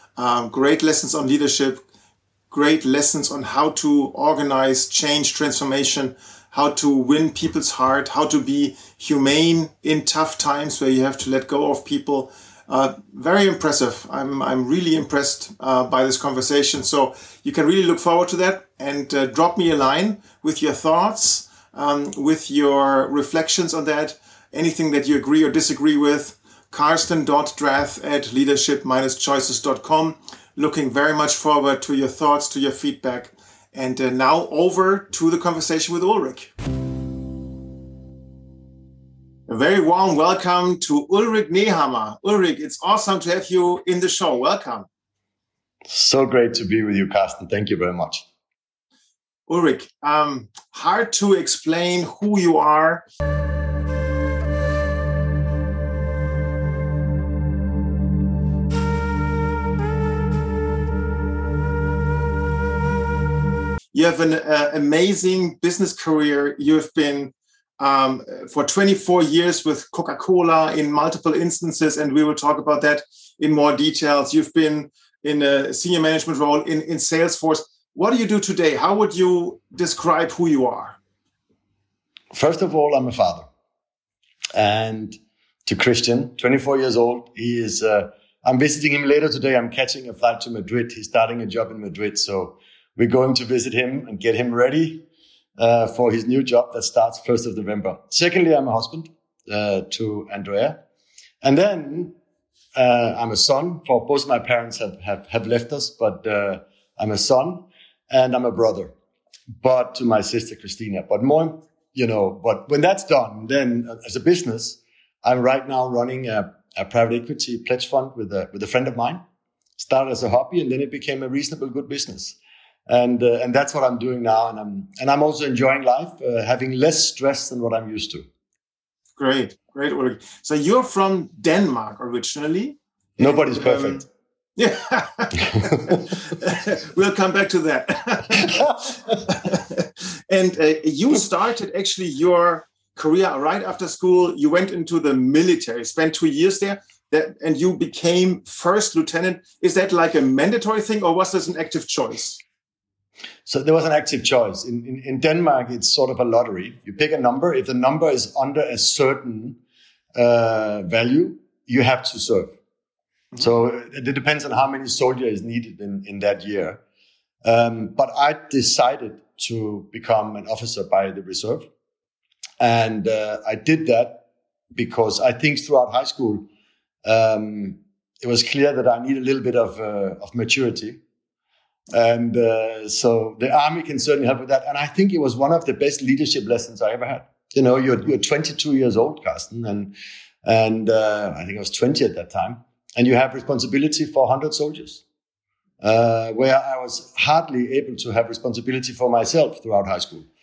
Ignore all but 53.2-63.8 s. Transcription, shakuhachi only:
Already playing: D5
53.86 C5
54.41 D5 E5
55.48 C5
58.71 A#4
59.79 A4
60.31 A4
60.88 A#4

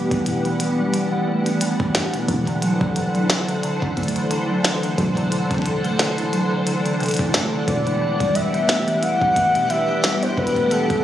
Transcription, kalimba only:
Already playing: E3
0.11 E3
0.26 B2
0.45 E3
0.60 E3
0.79 G3
0.94 E3
1.12 E3
1.27 A3
1.46 E3
1.61 E3
1.80 E3
1.95 E3
2.14 B2
2.29 D3
2.47 D3
2.62 F#3
2.81 D3
2.96 D3
3.15 F#3
3.30 D3
3.48 D3
3.63 D3
3.82 D3
3.97 A3
4.16 D3
4.31 D3
4.50 F#3
4.64 D3
4.83 D3
4.98 F#3
5.17 D3
5.32 D3
5.51 D3
5.66 D3
5.84 A3
5.99 D3
6.18 D3
6.33 F#3
6.52 D3
6.67 D3
6.86 D3
7.00 C3
7.19 C3
7.34 A3
7.53 D3
7.68 B2
7.87 E3
8.02 E3
8.20 G3
8.35 E3
8.54 E3
8.69 A3
8.88 E3
9.03 E3
9.21 E3
9.36 E3
9.55 B2
9.70 E3
9.89 E3
10.04 G3
10.23 E3
10.37 E3
10.56 A3
10.71 E3
10.90 E3

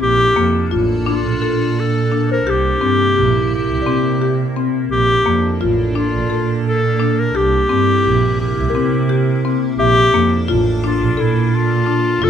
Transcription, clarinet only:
0.02 G4
1.09 F4
1.80 A4
2.32 A#4
2.50 G4
3.55 G4
4.91 G4
5.97 F4
6.67 A4
7.20 A#4
7.36 G4
8.40 G4
9.79 G4
10.86 F4
11.20 E4
11.55 F4
12.24 A4

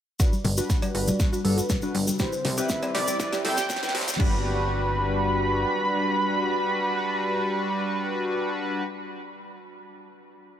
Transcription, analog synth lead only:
0.20 D5
0.58 F#5
0.95 D5
1.45 B4
2.20 C5
2.58 E5
2.95 D5
3.45 G5
4.20 B5

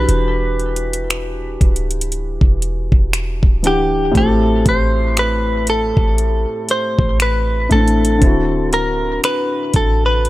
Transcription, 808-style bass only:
0.09 E1
1.61 D1
2.41 E1
2.92 E1
3.43 D1
4.15 A1
4.66 A1
5.97 A1
6.99 A1
7.71 A1
8.22 D1
9.74 A1

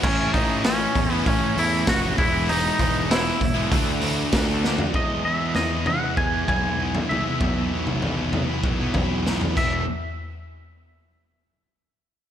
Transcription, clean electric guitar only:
0.03 C#4
0.34 D#4
0.65 C#4
1.13 B3
1.27 C#4
1.59 E4
1.89 F#4
2.18 E4
2.49 D#4
3.11 E4
4.96 D#5
5.25 E5
5.56 D#5
5.87 F#5
6.17 G#5
6.48 G#5
7.09 E5
9.57 E5

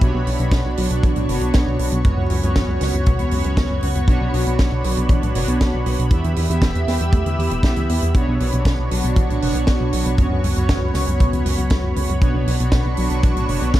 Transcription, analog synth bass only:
0.01 B1
0.14 B1
0.27 B1
0.39 B1
0.51 B1
0.65 B1
0.78 B1
0.90 B1
1.03 B1
1.16 B1
1.28 F#1
1.41 B1
1.54 B1
1.67 B1
1.79 B1
1.92 B1
2.05 C#2
2.17 C#2
2.30 C#2
2.43 C#2
2.56 A1
2.68 C#2
2.81 C#2
2.94 C#2
3.07 C#2
3.19 C#2
3.32 C#2
3.45 C#2
3.57 C#2
3.70 C#2
3.83 C#2
3.95 C#2
4.08 B1
4.21 B1
4.33 B1
4.46 B1
4.59 B1
4.72 B1
4.84 B1
4.97 B1
5.09 B1
5.22 B1
5.35 F#1
5.48 B1
5.61 B1
5.73 B1
5.86 B1
5.99 B1
6.11 E2
6.24 E2
6.37 E2
6.50 E2
6.62 E1
6.75 E2
6.88 E2
7.00 E2
7.13 E2
7.26 E2
7.39 E2
7.51 E1
7.63 B1
7.77 D2
7.89 E2
8.02 E2
8.15 B1
8.28 B1
8.40 B1
8.53 B1
8.65 B1
8.79 B1
8.91 B1
9.04 B1
9.16 B1
9.29 B1
9.42 F#1
9.55 B1
9.68 B1
9.80 B1
9.93 B1
10.06 B1
10.18 C#2
10.31 C#2
10.44 C#2
10.56 C#2
10.69 A1
10.82 C#2
10.95 C#2
11.07 C#2
11.20 C#2
11.33 C#2
11.45 C#2
11.58 C#2
11.71 C#2
11.84 C#2
11.96 C#2
12.09 C#2
12.22 B1
12.34 B1
12.47 B1
12.60 B1
12.72 B1
12.85 B1
12.98 B1
13.11 B1
13.23 B1
13.36 B1
13.49 F#1
13.61 B1
13.74 B1

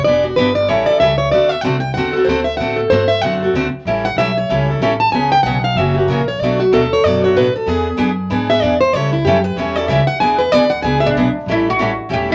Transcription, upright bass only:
0.05 E1
0.37 G1
0.69 A1
0.89 muted upright bass stroke
1.00 C#2
1.32 D2
1.63 C2
1.95 E2
2.27 D2
2.59 A2
2.91 G2
3.22 F#2
3.53 D2
3.73 muted upright bass stroke
3.85 A1
4.16 B1
4.49 C#2
4.80 A1
5.12 C#2
5.43 B1
5.76 F#1
6.07 A#1
6.40 B1
6.72 D2
7.04 F#2
7.35 A2
7.54 muted upright bass stroke
7.66 E2
7.98 F#2
8.31 G#2
8.62 E2
8.93 C#2
9.25 F#2
9.56 E2
9.88 C#2
10.08 muted upright bass stroke
10.20 E2
10.52 D2
10.82 C#2
11.15 B1
11.35 muted upright bass stroke
11.46 A1
12.10 E1

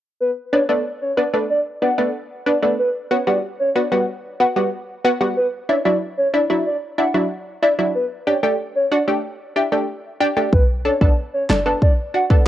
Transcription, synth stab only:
0.53 B3 D4
0.69 A3 B3 D4
1.17 B3 D4
1.33 A3 B3 D4
1.82 B3 D4
1.98 A3 B3 D4
2.46 B3 D4
2.62 A3 B3 D4
3.11 B3 F#4
3.27 G3 B3 F#4
3.75 B3 F#4
3.92 G3 B3 F#4
4.40 B3 F#4
4.56 G3 B3 F#4
5.04 B3 F#4
5.21 G3 B3 F#4
5.69 D4 E4
5.85 F#3 D4 E4
6.34 D4 E4
6.50 F#3 D4 E4
6.98 D4 E4
7.14 F#3 D4 E4
7.62 D4 E4
7.79 F#3 D4 E4
8.27 D4 G4
8.43 A3 D4 G4
8.92 D4 F#4
9.08 A3 D4 G4
9.56 D4 G4
9.72 A3 D4 G4
10.20 D4 G4
10.37 A3 D4 G4
10.85 D4 A4
11.01 B3 D4 A4
11.50 D4 A4
11.66 B3 D4 A4
12.14 D4 F#4
12.30 B3 D4 A4

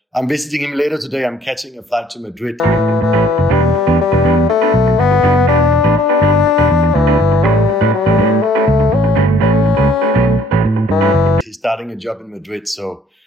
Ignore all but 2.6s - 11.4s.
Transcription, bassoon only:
Already playing: E3
3.02 E3
3.52 G3
4.01 G3
4.50 A3
4.99 B3
5.48 D4
5.98 D4
6.95 E3
7.44 G3
7.94 G3
8.43 A3
8.94 C#4
9.43 C#4
10.91 E3

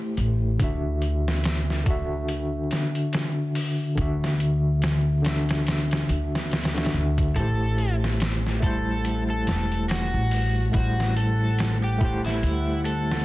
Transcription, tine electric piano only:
Already playing: A3 E4 G4 C5
0.58 D3 D4 F#4
0.64 E5
1.84 D3 D4
1.88 F#4 E5
3.95 D3 D4
3.99 F#4 E5
5.22 D3 D4
5.26 F#4 E5
6.75 D3 D4 F#4 E5
7.34 A3 E4
7.38 G4 C5
8.60 A3 E4
8.64 G3 C5
10.72 A3 E4
10.76 G3 C5
11.98 A3 E4
12.03 G4 C5

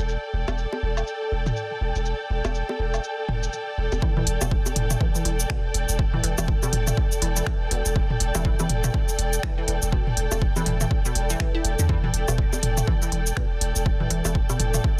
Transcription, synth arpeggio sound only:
4.02 E3
4.17 E3
4.41 B2
5.01 E3
5.15 E3
5.25 E3
5.50 B2
6.14 E3
6.24 E3
6.38 E3
6.63 B2
7.22 E3
7.36 E3
7.71 B2
8.35 E3
8.45 E3
8.60 E3
8.84 B2
9.43 E3
9.58 E3
9.68 E3
9.93 B2
10.56 E3
10.66 E3
10.81 E3
11.05 B2
11.30 E3
11.40 E3
11.55 E4
11.79 D3
11.89 E3
12.04 E3
12.28 B2
12.87 E3
13.02 E3
13.12 E3
13.37 B2
14.00 E3
14.11 E3
14.25 E3
14.50 B2

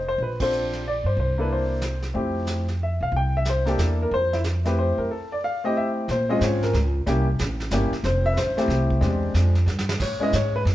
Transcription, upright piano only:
0.08 C5
0.23 B4
0.40 C4 D4 F4 A4 C5
0.88 D5
1.06 C5
1.20 C5
1.38 A#3 D4 E4 A4 B4
1.52 C5
2.14 A3 C4 E4 G4
2.83 E5
3.03 F5
3.17 G5
3.37 E5
3.50 C5
3.66 A#3 D4 E4 G4 A4
3.81 A4
4.02 A#4
4.14 C5
4.33 E4
4.65 A3 C4 E4 G4 B4
4.79 C5
4.98 A#4
5.11 A4
5.32 D5
5.44 F5
5.64 A3 C4 E4 G4 D#5
5.77 E5
6.11 C5
6.29 G#3 C4 C#4 F4 D#5
6.39 C5
6.44 C#5
6.63 A#4
7.06 A#3 C#4 E4 G4
7.72 A#3 C#4 E4 G4
8.05 C5
8.26 E5
8.33 B4
8.38 C5
8.57 A3 C4 E4 G4 A4
9.01 G#3 C4 D4 G4
10.02 C#5
10.20 G#3 B3 C#4 E4 D#5
10.35 C#5
10.56 B4

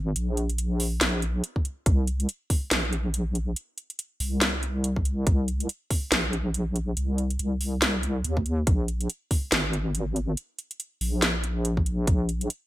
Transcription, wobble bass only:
Already playing: G#1
0.16 A#1
1.01 A#1
1.86 C2
2.71 A#1
4.20 C2
5.27 C2
6.12 A#1
6.97 C2
7.39 C2
8.25 D#2
8.67 A#1
9.52 G#1
11.01 A#1
12.07 A#1

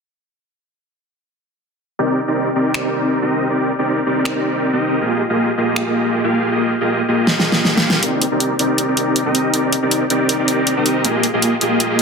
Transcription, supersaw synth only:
1.99 C4 D#4 G4 A#4 D5
2.28 C4 D#4 G4 A#4 D5
2.55 C4 D#4 G4 A#4 D5
2.84 C4 D#4 G4 A#4 D5
3.22 C4 D#4 G4 A#4 D#5
3.50 C4 D#4 G4 A#4 D5
3.79 C4 D#4 G4 A#4 D5
4.06 C4 D#4 G4 A#4 D5
4.35 C4 D#4 G4 A#4 D5
4.73 C4 D#4 G4 A#4 D#5
5.01 A#3 F4 G4 G#4 D#5
5.30 A#3 F4 G4 G#4 D#5
5.57 A#3 F4 G4 G#4 D#5
5.86 A#3 F4 G4 G#4 D#5
6.24 A#3 F4 G4 G#4 F5
6.52 A#3 F4 G4 G#4 D#5
6.81 A#3 F4 G4 G#4 D#5
7.08 A#3 F4 G4 G#4 D#5
7.37 A#3 F4 G4 G#4 D#5
7.75 A#3 F4 G4 G#4 F5
8.03 C4 D#4 G4 A#4 D5
8.32 C4 D#4 G4 A#4 D5
8.59 C4 D#4 G4 A#4 D5
8.88 C4 D#4 G4 A#4 D5
9.26 C4 D#4 G4 A#4 D#5
9.54 C4 D#4 G4 A#4 D5
9.83 C4 D#4 G4 A#4 D5
10.10 C4 D#4 G4 A#4 D5
10.39 C4 D#4 G4 A#4 D5
10.77 C4 D#4 G4 A#4 D#5
11.05 A#3 F4 G4 G#4 D#5
11.34 A#3 F4 G4 G#4 D#5
11.61 A#3 F4 G4 G#4 D#5
11.90 A#3 F4 G4 G#4 D#5

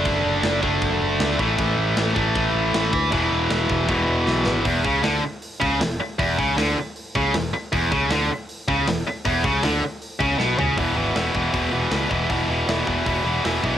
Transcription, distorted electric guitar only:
Already playing: D3 A3 D4
0.62 D3 A3 D4
1.38 A2 E3 A3
2.15 A2 E3 A3
3.11 E2 B2 E3
3.87 E2 B2 E3
4.65 E2
4.84 C#3
5.03 D3
5.22 muted distorted electric guitar stroke
5.60 C#3
5.80 E2
6.00 muted distorted electric guitar stroke
6.19 E2
6.38 C#3
6.58 D3
6.78 muted distorted electric guitar stroke
7.16 C#3
7.35 E2
7.53 muted distorted electric guitar stroke
7.72 E2
7.91 C#3
8.11 D3
8.31 muted distorted electric guitar stroke
8.68 C#3
8.87 E2
9.07 muted distorted electric guitar stroke
9.25 E2
9.44 C#3
9.64 D3
9.82 muted distorted electric guitar stroke
10.20 C#3
10.38 B2
10.59 C#3
10.78 E2 B2 E3
10.96 E2 B2 E3
11.15 E2 B2 E3
11.34 E2 B2 E3
11.53 E2 B2 E3
11.72 E2 B2 E3
11.91 E2 B2 E3
12.10 E2 B2 E3
12.30 E2 B2 E3
12.49 E2 B2 E3
12.68 E2 B2 E3
12.87 E2 B2 E3
13.05 E2 B2 E3
13.25 E2 B2 E3
13.44 E2 B2 E3
13.63 E2 B2 E3

